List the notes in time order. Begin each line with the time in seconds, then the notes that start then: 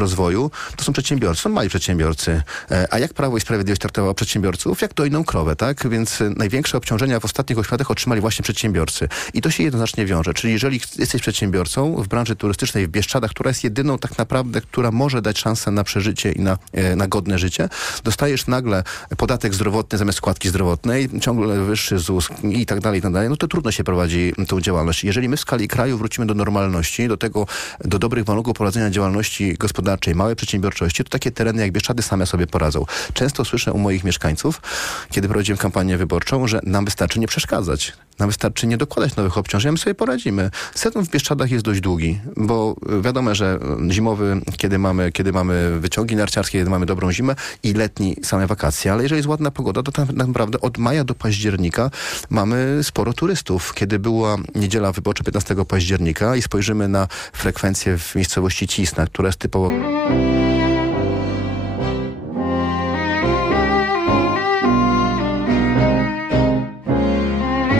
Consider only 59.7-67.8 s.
Already playing: B3
59.82 D4
60.05 C2 C3 E3 G3 C4 E4 G4
60.09 E4 G4
60.90 G1 G2 E3 G3 C4
60.95 C4 E4 G4
61.77 C2 C3 E3 G3 C4 E4 G4
62.07 D#2
62.15 D2
62.22 D#2
62.29 E2
62.34 F2 F3 G#3 C4 F4 G4
62.38 G4
62.94 D#4
63.21 C2 C3 F3 G#3 C4 F4 G4
63.49 C#2 C#3 D#3 G#3 C#4 D#4 G4 G#4
63.94 F4
64.06 G#1 G#2 D#3 G#3 C#4 D#4 G#4
64.36 G4
64.61 B1 B2 D3 G3 B3 F4
64.65 F4
65.20 D4
65.47 B1 B2 D3 G3 B3 D#4 F4
65.75 C2 C3 D#3 G#3 C4 D#4 G#4
66.31 C2 C3 D#3 G#3 C4 D#4 G#4
66.86 C#2 C#3 F3 G#3 A#3 C#4 F4 G#4
67.40 C4
67.69 G#1 G#2 F3 A#3 C#4 F4 G#4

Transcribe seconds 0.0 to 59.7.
rozwoju, to są przedsiębiorcy, są mali przedsiębiorcy. E, a jak Prawo i Sprawiedliwość traktowało przedsiębiorców? Jak to inną krowę, tak? Więc największe obciążenia w ostatnich ośmiu latach otrzymali właśnie przedsiębiorcy. I to się jednoznacznie wiąże. Czyli jeżeli jesteś przedsiębiorcą w branży turystycznej w Bieszczadach, która jest jedyną tak naprawdę, która może dać szansę na przeżycie i na, e, na godne życie, dostajesz nagle podatek zdrowotny zamiast składki zdrowotnej, ciągle wyższy ZUS i tak dalej, i tak dalej, no to trudno się prowadzi tą działalność. Jeżeli my w skali kraju wrócimy do normalności, do tego, do dobrych warunków prowadzenia działalności gospodarczej, małej przedsiębiorczości, to takie tereny jak Bieszczady same sobie poradzą. Często słyszę u moich mieszkańców, kiedy prowadziłem kampanię wyborczą, że nam wystarczy nie przeszkadzać. Nam wystarczy nie dokładać nowych obciążeń, my sobie poradzimy. Sezon w Bieszczadach jest dość długi, bo wiadomo, że zimowy, kiedy mamy, kiedy mamy wyciągi narciarskie, kiedy mamy dobrą zimę i letni same wakacje, ale jeżeli jest ładna pogoda, to tak naprawdę od maja do października mamy sporo turystów. Kiedy była niedziela wyborcza 15 października i spojrzymy na frekwencję w miejscowości Cisna, która jest typowo